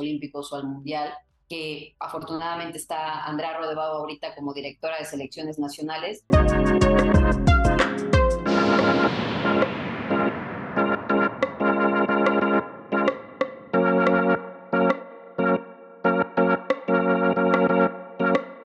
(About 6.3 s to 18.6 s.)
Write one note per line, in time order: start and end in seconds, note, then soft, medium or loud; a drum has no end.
6.30 6.71 F#1 loud
6.30 7.13 G#3 medium
6.30 6.77 G#3 medium
6.30 7.12 C#4 medium
6.30 6.78 D#4 medium
6.30 7.12 F#4 medium
6.30 6.78 F#4 medium
6.30 6.78 C#5 medium
6.30 6.47 D#5 medium
6.30 kick loud
6.30 shaker medium
6.48 shaker medium
6.66 shaker medium
6.81 7.07 F#1 loud
6.81 7.12 G#3 medium
6.81 7.12 D#4 medium
6.81 7.12 F#4 medium
6.81 7.12 C#5 medium
6.81 6.97 C#5 medium
6.81 closed hi-hat medium
6.81 shaker medium
6.99 cross-stick loud
6.99 shaker medium
7.14 7.53 F1 loud
7.14 8.45 F3 medium
7.14 7.32 G#3 medium
7.14 8.45 C4 medium
7.14 7.32 D#4 medium
7.14 8.45 D#4 medium
7.14 7.32 F4 medium
7.14 8.45 G#4 medium
7.14 7.32 C5 loud
7.14 kick loud
7.14 shaker medium
7.32 shaker medium
7.47 7.63 F5 medium
7.47 kick loud
7.47 closed hi-hat medium
7.47 shaker medium
7.64 7.77 F1 medium
7.64 7.80 G#3 medium
7.64 7.80 D#4 medium
7.64 7.80 F4 medium
7.64 7.80 C5 medium
7.64 shaker medium
7.80 cross-stick loud
7.80 clap loud
7.80 shaker medium
7.98 shaker medium
8.13 8.29 C5 medium
8.13 kick medium
8.13 cross-stick loud
8.13 closed hi-hat medium
8.13 shaker soft
8.30 shaker medium
8.46 9.07 G#3 medium
8.46 9.07 C#4 medium
8.46 9.07 F4 medium
8.46 9.07 A#4 loud
8.46 downlifter medium
8.79 cross-stick loud
9.45 9.62 G#3 medium
9.45 9.62 C#4 medium
9.45 9.63 F4 medium
9.45 9.63 A#4 medium
9.62 cross-stick medium
10.10 10.28 G#3 medium
10.10 10.28 C#4 medium
10.10 10.28 F4 medium
10.10 10.29 A#4 medium
10.76 10.94 G#3 medium
10.76 10.94 C#4 medium
10.76 10.94 F4 medium
10.76 10.95 A#4 medium
11.09 11.27 G#3 medium
11.09 11.27 C#4 medium
11.09 11.27 F4 medium
11.09 11.27 A#4 medium
11.43 cross-stick loud
11.60 12.05 G#3 medium
11.60 12.05 C#4 medium
11.60 12.05 F4 medium
11.60 12.05 A#4 medium
12.08 12.39 G#3 medium
12.08 12.39 C#4 medium
12.08 12.39 F4 medium
12.08 12.39 A#4 medium
12.26 cross-stick loud
12.41 12.59 G#3 medium
12.41 12.59 C#4 medium
12.41 12.59 F4 medium
12.41 12.59 A#4 loud
12.92 13.08 G#3 medium
12.92 13.08 C#4 medium
12.92 13.08 F4 medium
12.92 13.08 A#4 medium
13.08 cross-stick loud
13.41 cross-stick medium
13.73 14.35 F#3 medium
13.73 14.35 A#3 medium
13.73 14.35 C#4 medium
13.73 14.35 A#4 medium
14.07 cross-stick loud
14.73 14.90 F#3 medium
14.73 14.90 A#3 medium
14.73 14.90 C#4 medium
14.73 14.90 A#4 medium
14.90 cross-stick medium
15.39 15.56 F#3 medium
15.39 15.56 A#3 medium
15.39 15.56 C#4 medium
15.39 15.56 A#4 medium
16.04 16.22 F#3 medium
16.04 16.22 A#3 medium
16.04 16.22 C#4 medium
16.04 16.22 A#4 medium
16.37 16.55 F#3 medium
16.37 16.55 A#3 medium
16.37 16.55 C#4 medium
16.37 16.55 A#4 loud
16.70 cross-stick loud
16.88 17.33 F#3 medium
16.88 17.33 A#3 medium
16.88 17.33 C#4 medium
16.88 17.33 A#4 medium
17.36 17.67 F#3 medium
17.36 17.67 A#3 medium
17.36 17.67 C#4 medium
17.36 17.67 A#4 medium
17.54 cross-stick loud
17.69 17.87 F#3 medium
17.69 17.87 A#3 medium
17.69 17.87 C#4 medium
17.69 17.87 A#4 loud
18.20 18.35 F#3 medium
18.20 18.35 A#3 medium
18.20 18.35 C#4 medium
18.20 18.35 A#4 medium
18.35 cross-stick loud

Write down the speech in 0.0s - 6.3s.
Olímpicos o al Mundial, que afortunadamente está Andrea Rodebao ahorita como directora de selecciones nacionales.